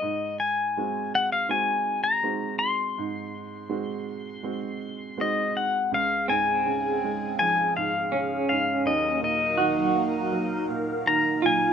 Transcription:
<<
  \new Staff \with { instrumentName = "Pedal steel guitar" } { \time 4/4 \key des \major \tempo 4 = 82 ees''8 aes''4 ges''16 f''16 aes''8. bes''8. c'''8~ | c'''2. ees''8 ges''8 | f''8 aes''4. aes''8 f''4 f''8 | ees''8 ees''2 r8 bes''8 aes''8 | }
  \new Staff \with { instrumentName = "Analog synth pad" } { \time 4/4 \key des \major << { r1 | r1 | f''1~ | f''1 | } \\ { r1 | r1 | aes'1 | <ges bes ees' bes'>1 | } >> }
  \new Staff \with { instrumentName = "Clean electric guitar" } { \time 4/4 \key des \major r1 | r1 | r8 c'2~ c'8 des'4~ | des'8 r8 ges'2~ ges'8 f'8 | }
  \new Staff \with { instrumentName = "Upright piano" } { \clef bass \time 4/4 \key des \major aes,4 <aes c' ges'>4 <aes c' ges'>4 <aes c' ges'>4 | aes,4 <aes c' ges'>4 <aes c' ges'>4 <aes c' ges'>4 | des,8 aes,8 des8 aes8 f8 aes,8 des8 aes,8 | ees,8 bes,8 ees8 bes8 ges8 bes,8 ees8 bes,8 | }
>>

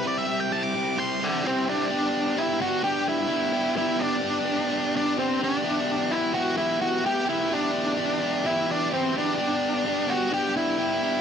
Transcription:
<<
  \new Staff \with { instrumentName = "Lead electric guitar" } { \time 4/4 \key g \major \tempo 4 = 128 << { d''16 e''8 g''16 a''16 d'''8. c'''2 | r1 | r1 | r1 |
r1 | r1 | } \\ { r2 r8 d'8 c'8 d'8~ | d'4 e'8 fis'8 g'8 e'4. | e'8 d'2 d'8 c'8 d'8~ | d'4 e'8 fis'8 e'8 fis'8 g'8 e'8 |
d'2 e'8 d'8 c'8 d'8~ | d'4. fis'8 g'8 e'4. | } >> }
  \new Staff \with { instrumentName = "Overdriven electric guitar" } { \time 4/4 \key g \major <g c' e' g'>8 <c' e' g'>8 <g c' e' g'>8 <c' e' g'>8 <g c' e' g'>8 <c' e' g'>8 <g c' e' g'>4 | <b d' g'>4 <b d' g'>8 <b d' g'>8 <b d' g'>4 <b d' g'>8 <b d' g'>8 | <b d' g'>4 <b d' g'>8 <b d' g'>8 <b d' g'>4 <b d' g'>8 <b d' g'>8 | <e b e' g'>4 <e b e' g'>8 <e b e' g'>8 <e b e' g'>4 <e b e' g'>8 <e b e' g'>8 |
<e b e' g'>4 <e b e' g'>8 <e b e' g'>8 <e b e' g'>4 <e b e' g'>8 <e b e' g'>8 | <b d' g'>4 <b d' g'>8 <b d' g'>8 <b d' g'>4 <b d' g'>8 <b d' g'>8 | }
>>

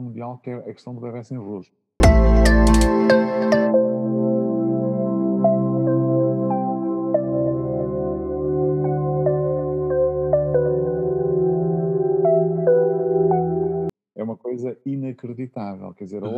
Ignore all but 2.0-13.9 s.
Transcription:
<<
  \new Staff \with { instrumentName = "Synth pluck" } { \time 4/4 \key c \lydian \tempo 4 = 141 e''4 d''4. c''4 d''8 | c''4 r2. | e''4 c''4. g''8 r4 | d''4 r2. |
fis''4 d''4. c''4 d''8 | b'4 r2. | e''4 b'4. fis''8 r4 | }
  \new Staff \with { instrumentName = "Ambient pad" } { \time 4/4 \key c \lydian << { <a e' c''>1 | <c g c''>1~ | <c g c''>1 | <d, d c''>1~ |
<d, d c''>1 | <e, e g'>1~ | <e, e g'>1 | } \\ { g'1 | e'1~ | e'1 | fis'1~ |
fis'1~ | fis'1~ | fis'1 | } >> }
  \new Staff \with { instrumentName = "Harp" } { \time 4/4 \key c \lydian a8 a4 a4 a4 a8 | r1 | r1 | r1 |
r1 | r1 | r1 | }
  \new Staff \with { instrumentName = "808-style bass" } { \clef bass \time 4/4 \key c \lydian a,,2 r2 | r1 | r1 | r1 |
r1 | r1 | r1 | }
  \new DrumStaff \with { instrumentName = "Drums" } \drummode { \time 4/4 <hh bd>4 \tuplet 3/2 { hh16 r16 r16 <hh hho>16 hh16 hh16 } r4 r4 | r4 r4 r4 r4 | r4 r4 r4 r4 | r4 r4 r4 r4 |
r4 r4 r4 r4 | r4 r4 r4 r4 | r4 r4 r4 r4 | }
>>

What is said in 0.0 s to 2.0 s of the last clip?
mundial, que é a questão do bebê sem rosto.